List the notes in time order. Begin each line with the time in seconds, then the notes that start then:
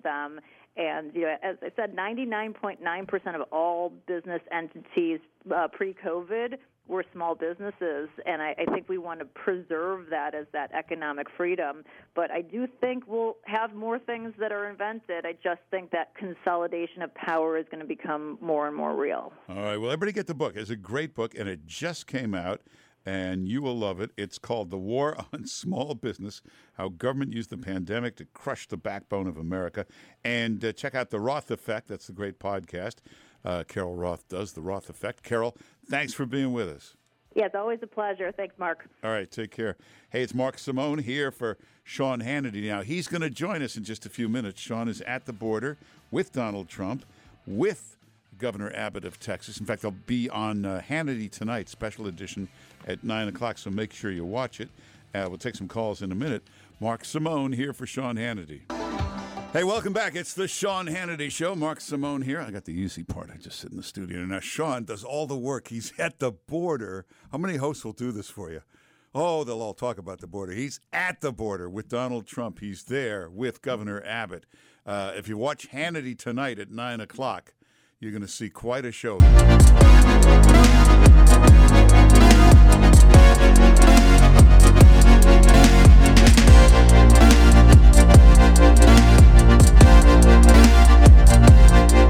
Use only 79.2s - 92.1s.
79.20 A#1 A#3 D4 F4 G4 D5
79.39 closed hi-hat
79.60 kick, closed hi-hat, open hi-hat
79.67 closed hi-hat
79.81 G#1 B3 D#4 F4 G#4 C#5, kick, closed hi-hat
80.01 G#1 B3 D#4 F4 G#4 C#5, closed hi-hat
80.23 closed hi-hat
80.43 closed hi-hat
80.49 closed hi-hat
80.54 G#1 B3 D#4 F4 G#4 F5
80.64 snare, closed hi-hat
80.85 G#1 B3 D#4 F4 G#4 D#5, closed hi-hat
81.06 kick, closed hi-hat
81.27 closed hi-hat, open hi-hat
81.34 closed hi-hat
81.47 G#1 B3 D#4 F4 G#4 C#5, kick, closed hi-hat
81.68 G#1 B3 D#4 F4 G#4 C#5, closed hi-hat
81.89 closed hi-hat
82.10 closed hi-hat
82.15 closed hi-hat
82.20 G#1 B3 D#4 F4 G#4 F5
82.31 snare, closed hi-hat
82.51 G#1 B3 D#4 F4 G#4 D#5, kick, closed hi-hat
82.72 closed hi-hat
82.93 kick, closed hi-hat, open hi-hat
83.00 closed hi-hat
83.14 F#1 A#3 C#4 F4 F#4 C#5, kick, closed hi-hat
83.35 F#1 A#3 C#4 F4 F#4 C#5, closed hi-hat
83.56 closed hi-hat
83.77 closed hi-hat
83.82 closed hi-hat
83.87 F#1 A#3 C#4 F4 F#4 F5
83.97 snare, closed hi-hat
84.18 F#1 A#3 C#4 F4 F#4 D#5, closed hi-hat
84.39 kick, closed hi-hat
84.60 closed hi-hat, open hi-hat
84.67 closed hi-hat
84.81 F#1 A#3 C#4 F4 F#4 C#5, kick, closed hi-hat
85.01 F#1 A#3 C#4 F4 F#4 C#5, closed hi-hat
85.22 closed hi-hat
85.43 closed hi-hat
85.49 closed hi-hat
85.54 F#1 A#3 C#4 F4 F#4 F5
85.64 snare, closed hi-hat
85.85 F#1 A#3 C#4 F4 F#4 D#5, kick, closed hi-hat
85.95 F#1 A#3 C#4 F4 F#4 C#5
86.06 closed hi-hat
86.17 snare
86.27 kick, snare, closed hi-hat, open hi-hat
86.34 snare, closed hi-hat
86.47 A#1 A#3 D4 F4 G4 C5, kick, closed hi-hat, crash
86.68 A#1 A#3 D4 F4 G4 C5, closed hi-hat
86.89 closed hi-hat
87.10 closed hi-hat
87.15 closed hi-hat
87.20 A#1 A#3 D4 F4 G4 F5
87.31 snare, closed hi-hat
87.51 A#1 A#3 D4 F4 G4 D5, closed hi-hat
87.72 kick, closed hi-hat
87.93 closed hi-hat, open hi-hat
88.00 closed hi-hat
88.14 A#1 A#3 D4 F4 G4 C5, kick, closed hi-hat
88.35 A#1 A#3 D4 F4 G4 C5, closed hi-hat
88.56 closed hi-hat
88.77 closed hi-hat
88.82 closed hi-hat
88.87 A#1 A#3 D4 F4 G4 F5
88.97 snare, closed hi-hat
89.18 A#1 A#3 D4 F4 G4 D5, kick, closed hi-hat
89.39 closed hi-hat
89.60 kick, closed hi-hat, open hi-hat
89.67 closed hi-hat
89.81 A#1 A#3 D4 F4 G4 C5, kick, closed hi-hat
90.01 A#1 A#3 D4 F4 G4 C5, closed hi-hat
90.22 closed hi-hat
90.43 closed hi-hat
90.49 closed hi-hat
90.54 A#1 A#3 D4 F4 G4 F5
90.64 snare, closed hi-hat
90.85 A#1 A#3 D4 F4 G4 D5, closed hi-hat
91.06 kick, closed hi-hat
91.27 closed hi-hat, open hi-hat
91.34 closed hi-hat
91.47 A#1 A#3 D4 F4 G4 C5, kick, closed hi-hat
91.68 A#1 A#3 D4 F4 G4 C5, closed hi-hat
91.89 closed hi-hat